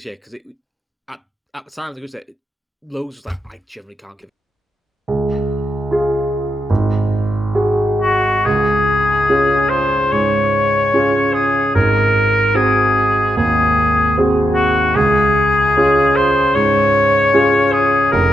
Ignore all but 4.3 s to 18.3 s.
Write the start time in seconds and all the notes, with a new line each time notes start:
5.08 C#2
5.91 F4 G#4
6.70 G#1
7.55 F#4 G#4
8.02 F#4
8.45 C#2 G#4
9.29 C#4 F4 G#4
9.69 C5
10.12 G#2 C#5
10.94 C#4 F4 G#4
11.33 G#4
11.75 G#1 A#4
12.55 C4 F#4 G#4
13.37 D#2 G#4
14.18 C4 F#4 G#4
14.54 F#4
14.95 C#2 G#4
15.77 C#4 F4 G#4
16.16 C5
16.54 G#2 C#5
17.34 C#4 F4 G#4
17.72 G#4
18.12 F1 A#4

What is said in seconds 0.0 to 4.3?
this year because it at at the time I was was like, I generally can't give